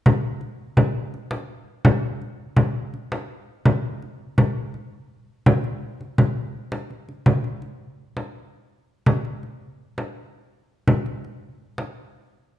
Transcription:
0.06 frame drum medium
0.41 frame drum soft
0.77 frame drum medium
1.14 frame drum soft
1.31 frame drum soft
1.85 frame drum medium
2.21 frame drum soft
2.57 frame drum soft
2.94 frame drum soft
3.12 frame drum soft
3.65 frame drum medium
4.02 frame drum soft
4.38 frame drum soft
4.74 frame drum soft
5.46 frame drum medium
5.64 frame drum soft
6.01 frame drum soft
6.18 frame drum soft
6.72 frame drum soft
6.90 frame drum soft
7.09 frame drum soft
7.26 frame drum medium
7.44 frame drum soft
7.62 frame drum soft
8.17 frame drum soft
9.06 frame drum soft
9.25 frame drum soft
9.43 frame drum soft
9.98 frame drum soft
10.88 frame drum soft
11.06 frame drum soft
11.24 frame drum soft
11.78 frame drum soft

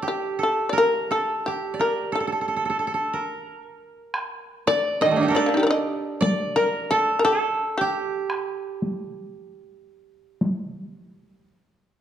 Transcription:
0.00 1.47 G4 medium
0.00 0.38 A4 medium
0.08 0.39 G4 medium
0.39 0.79 A4 soft
0.43 0.68 A4 medium
0.69 1.17 A#4 medium
0.69 0.76 D5 soft
0.78 1.09 A#4 medium
1.11 1.85 A4 medium
1.11 1.43 A4 medium
1.46 1.77 G4 medium
1.46 3.52 G4 soft
1.74 3.34 D5 soft
1.79 2.18 A#4 medium
1.79 2.11 A#4 medium
2.12 2.20 A4 soft
2.12 3.62 A4 medium
2.20 2.27 A4 soft
2.27 2.32 A4 soft
2.32 2.41 A4 soft
2.41 2.48 A4 soft
2.48 2.56 A4 soft
2.56 2.65 A4 soft
2.65 2.69 A4 soft
2.70 2.79 A4 soft
2.79 2.87 A4 soft
2.87 2.94 A4 soft
2.94 3.19 A4 soft
3.13 4.97 A#4 soft
4.14 taiko rim soft
4.67 5.07 D5 medium
4.67 4.99 D5 medium
5.01 5.23 D#3 soft
5.01 5.41 D#5 medium
5.01 5.34 D#5 medium
5.06 5.34 G3 soft
5.11 5.36 A3 soft
5.16 5.34 A#3 soft
5.16 7.59 D4 soft
5.21 5.41 D#4 soft
5.21 7.27 G4 soft
5.28 6.62 A4 medium
5.28 6.56 A#4 medium
5.35 6.20 D5 medium
5.35 5.59 D5 medium
5.46 5.54 A#3 soft
5.46 5.57 D4 soft
5.54 5.67 D#4 soft
5.54 5.71 G4 soft
5.60 5.63 A4 soft
5.60 5.66 A#4 medium
5.67 5.70 D5 medium
5.67 6.18 D#5 medium
6.21 7.81 D5 medium
6.21 6.54 D5 medium
6.21 taiko high soft
6.56 6.88 A#4 medium
6.56 6.97 A#4 medium
6.91 7.17 A4 medium
6.91 7.24 A4 medium
7.19 7.24 A#4 medium
7.24 9.15 A4 medium
7.24 7.74 A4 medium
7.78 9.56 G4 medium
7.78 11.49 G4 medium
8.30 taiko rim soft
8.82 taiko high soft
9.56 9.80 F#4 medium
9.80 10.03 F4 medium
10.03 10.26 E4 medium
10.26 11.47 D#4 medium
10.41 taiko high soft

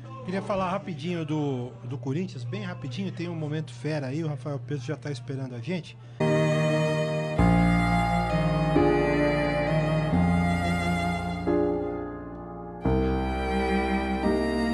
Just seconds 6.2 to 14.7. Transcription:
6.20 6.84 A#2 medium
6.20 7.39 D#3 medium
6.20 7.35 A#3 medium
6.20 7.35 D#4 medium
6.20 7.35 G4 medium
6.20 7.35 D#5 loud
7.38 8.71 A#1 medium
7.38 8.33 F3 medium
7.38 8.32 F5 loud
8.30 8.77 D#3 medium
8.30 8.77 D#5 loud
8.75 9.69 D3 loud
8.75 10.07 D4 medium
8.75 10.08 F4 medium
8.75 10.08 G#4 medium
8.75 9.69 D5 loud
9.67 10.14 D#3 medium
9.67 10.13 D#5 loud
10.11 12.29 F2 medium
10.11 11.92 F3 medium
10.11 11.91 F5 loud
11.47 12.80 D4 medium
11.47 12.81 F4 medium
11.47 12.81 G#4 medium
12.83 14.20 C2 medium
12.83 14.26 G3 loud
12.83 14.24 G5 loud
14.23 14.73 A#3 loud
14.23 14.73 D#4 soft
14.23 14.73 G4 medium
14.23 14.73 A#5 loud

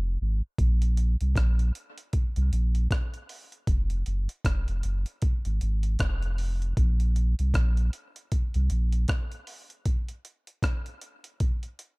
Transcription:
0.00 0.18 F1 medium
0.21 0.41 G#1 medium
0.58 1.16 A#1 loud
0.58 kick medium
0.58 closed hi-hat medium
0.82 closed hi-hat medium
0.97 closed hi-hat medium
1.21 1.35 C2 medium
1.21 closed hi-hat soft
1.36 1.71 A#1 loud
1.36 kick loud
1.36 cross-stick loud
1.36 closed hi-hat medium
1.59 closed hi-hat soft
1.75 closed hi-hat medium
1.98 closed hi-hat medium
2.13 kick medium
2.13 closed hi-hat medium
2.36 2.51 C2 medium
2.36 closed hi-hat soft
2.52 2.87 A#1 medium
2.52 closed hi-hat medium
2.75 closed hi-hat soft
2.91 kick medium
2.91 cross-stick medium
2.91 closed hi-hat medium
3.14 closed hi-hat soft
3.29 open hi-hat medium
3.52 closed hi-hat soft
3.67 4.03 F1 loud
3.67 kick loud
3.67 closed hi-hat loud
3.90 closed hi-hat medium
4.06 4.27 F#1 medium
4.06 closed hi-hat medium
4.29 closed hi-hat soft
4.45 4.66 F1 medium
4.45 kick loud
4.45 cross-stick loud
4.45 closed hi-hat loud
4.68 4.83 F1 medium
4.68 closed hi-hat soft
4.83 5.05 F#1 medium
4.83 closed hi-hat medium
5.06 closed hi-hat medium
5.22 kick loud
5.22 closed hi-hat medium
5.45 5.60 G#1 medium
5.45 closed hi-hat soft
5.61 5.97 G#1 medium
5.61 closed hi-hat medium
5.83 closed hi-hat medium
5.99 6.73 F1 medium
5.99 kick medium
5.99 cross-stick loud
5.99 closed hi-hat medium
6.22 closed hi-hat soft
6.38 open hi-hat medium
6.62 closed hi-hat soft
6.77 7.35 A#1 loud
6.77 kick loud
6.77 closed hi-hat medium
7.00 closed hi-hat medium
7.16 closed hi-hat medium
7.39 7.53 C2 medium
7.39 closed hi-hat medium
7.54 7.90 A#1 loud
7.54 kick loud
7.54 cross-stick loud
7.54 closed hi-hat loud
7.77 closed hi-hat soft
7.93 closed hi-hat medium
8.16 closed hi-hat medium
8.32 kick medium
8.32 closed hi-hat medium
8.54 8.69 C2 medium
8.54 closed hi-hat soft
8.70 9.06 A#1 medium
8.70 closed hi-hat medium
8.92 closed hi-hat medium
9.08 kick loud
9.08 cross-stick loud
9.08 closed hi-hat medium
9.32 closed hi-hat soft
9.47 open hi-hat medium
9.70 closed hi-hat soft
9.86 kick medium
9.86 closed hi-hat medium
10.09 closed hi-hat medium
10.25 closed hi-hat medium
10.47 closed hi-hat soft
10.63 kick loud
10.63 cross-stick loud
10.63 closed hi-hat loud
10.86 closed hi-hat soft
11.01 closed hi-hat medium
11.24 closed hi-hat medium
11.40 kick loud
11.40 closed hi-hat medium
11.63 closed hi-hat soft
11.79 closed hi-hat medium

